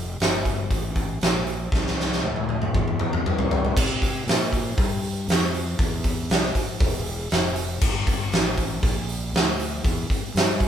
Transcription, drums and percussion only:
0.20 snare, open hi-hat
0.45 kick, open hi-hat
0.71 kick, open hi-hat
0.95 kick, open hi-hat
1.21 snare, open hi-hat
1.47 open hi-hat
1.72 kick, snare
1.87 snare
2.00 snare
2.12 snare
2.23 high tom
2.36 high tom
2.49 high tom
2.62 mid tom
2.74 kick, mid tom
2.88 mid tom
3.00 mid tom
3.13 mid tom
3.26 mid tom
3.39 floor tom
3.51 floor tom
3.65 floor tom
3.77 kick, crash
4.02 kick, open hi-hat
4.28 snare, open hi-hat
4.53 kick, open hi-hat
4.78 kick, open hi-hat
5.03 open hi-hat
5.28 snare, open hi-hat
5.54 open hi-hat
5.79 kick, open hi-hat
6.04 kick, open hi-hat
6.30 snare, open hi-hat
6.55 kick, open hi-hat
6.80 kick, open hi-hat
7.06 open hi-hat
7.30 snare, open hi-hat
7.56 open hi-hat
7.81 kick, crash
8.07 kick, open hi-hat
8.32 snare, open hi-hat
8.58 kick, open hi-hat
8.83 kick, open hi-hat
9.09 open hi-hat
9.34 snare, open hi-hat
9.60 open hi-hat
9.85 kick, open hi-hat
10.10 kick, open hi-hat
10.36 snare, open hi-hat
10.60 kick, open hi-hat

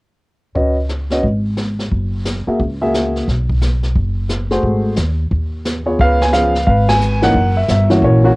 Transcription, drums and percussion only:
0.55 brush sweep, kick
0.89 snare, hi-hat pedal
1.10 snare
1.23 brush sweep, kick
1.57 snare, hi-hat pedal
1.79 snare
1.91 brush sweep, kick
2.25 snare, hi-hat pedal
2.59 brush sweep, kick
2.94 snare, hi-hat pedal
3.16 snare
3.28 brush sweep, kick, snare
3.49 kick
3.61 snare, hi-hat pedal
3.83 snare
3.95 brush sweep, kick
4.29 snare, hi-hat pedal
4.51 snare
4.63 brush sweep, kick
4.96 snare, hi-hat pedal
5.31 brush sweep, kick
5.65 snare, hi-hat pedal
5.99 brush sweep, kick
6.21 snare
6.33 snare, hi-hat pedal
6.55 snare
6.67 brush sweep, kick
6.89 snare, ride
7.01 hi-hat pedal
7.22 snare
7.34 brush sweep, kick
7.68 snare, hi-hat pedal
7.90 snare
8.02 brush sweep, kick

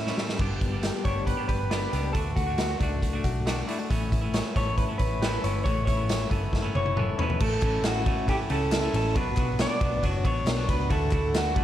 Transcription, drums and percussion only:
0.07 snare
0.18 snare
0.29 snare
0.39 kick, crash
0.61 kick, closed hi-hat
0.83 snare, closed hi-hat
1.05 kick, closed hi-hat
1.27 kick, closed hi-hat
1.49 kick, closed hi-hat
1.71 snare, closed hi-hat
1.93 closed hi-hat
2.15 kick, closed hi-hat
2.37 kick, closed hi-hat
2.58 snare, closed hi-hat
2.80 kick, closed hi-hat
3.02 kick, closed hi-hat
3.24 kick, closed hi-hat
3.47 snare, closed hi-hat
3.69 closed hi-hat
3.91 kick, closed hi-hat
4.12 kick, closed hi-hat
4.34 snare, closed hi-hat
4.56 kick, closed hi-hat
4.78 kick, closed hi-hat
4.99 kick, closed hi-hat
5.22 snare, closed hi-hat
5.44 closed hi-hat
5.66 kick, closed hi-hat
5.87 kick, closed hi-hat
6.09 snare, closed hi-hat
6.31 kick, closed hi-hat
6.53 kick, snare
6.75 high tom
6.86 high tom
6.97 mid tom
7.19 floor tom
7.30 floor tom
7.40 kick, crash
7.62 kick, clap, ride
7.84 snare, clap, ride
8.06 kick, ride
8.28 kick, ride
8.50 ride
8.72 snare, clap, ride
8.94 ride
9.16 kick, ride
9.37 kick, clap, ride
9.59 snare, clap, ride
9.81 kick, ride
10.03 kick, ride
10.25 kick, ride
10.47 snare, clap, ride
10.69 kick, ride
10.90 kick, ride
11.11 kick, clap, ride
11.34 snare, clap, ride
11.56 kick, ride

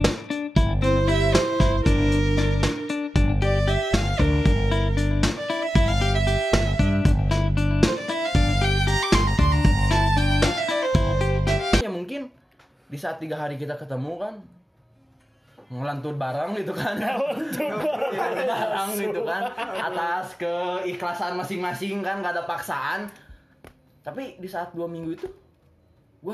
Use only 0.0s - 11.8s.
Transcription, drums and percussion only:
0.04 snare, closed hi-hat
0.31 closed hi-hat
0.56 kick, closed hi-hat
0.83 closed hi-hat
1.09 closed hi-hat
1.35 snare, closed hi-hat
1.60 kick, snare, closed hi-hat
1.86 kick, closed hi-hat
2.12 closed hi-hat
2.37 snare, closed hi-hat
2.63 snare, closed hi-hat
2.89 closed hi-hat
3.16 kick, closed hi-hat
3.42 closed hi-hat
3.68 closed hi-hat
3.94 snare, closed hi-hat
4.19 kick, closed hi-hat
4.45 kick, closed hi-hat
4.71 closed hi-hat
4.97 closed hi-hat
5.23 snare, closed hi-hat
5.50 closed hi-hat
5.75 kick, closed hi-hat
6.01 closed hi-hat
6.27 closed hi-hat
6.53 snare, closed hi-hat
6.79 kick, closed hi-hat
7.05 kick, closed hi-hat
7.31 snare, closed hi-hat
7.57 closed hi-hat
7.83 snare, closed hi-hat
8.08 closed hi-hat
8.34 kick, closed hi-hat
8.61 closed hi-hat
8.87 closed hi-hat
9.12 snare, closed hi-hat
9.38 kick, closed hi-hat
9.64 kick, closed hi-hat
9.91 snare, closed hi-hat
10.17 closed hi-hat
10.42 snare, closed hi-hat
10.69 closed hi-hat
10.94 kick, closed hi-hat
11.21 closed hi-hat
11.47 snare, closed hi-hat
11.73 snare, closed hi-hat

